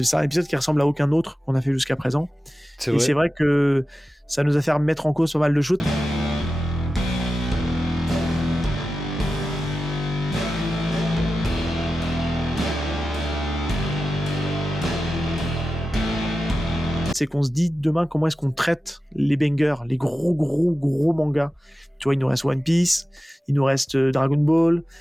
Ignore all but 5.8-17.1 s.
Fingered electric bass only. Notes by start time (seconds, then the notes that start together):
5.84 D2
6.40 E1
6.96 B1
7.52 E1
8.64 G1
9.20 G1
10.33 A1
11.45 E1
12.58 D2
13.70 G1
14.83 E1
15.39 E1
15.94 A1
16.50 E1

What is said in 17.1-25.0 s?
C'est qu'on se dit demain comment est-ce qu'on traite les bangers, les gros, gros, gros mangas? Tu vois, il nous reste One Piece, il nous reste euh, Dragon Ball,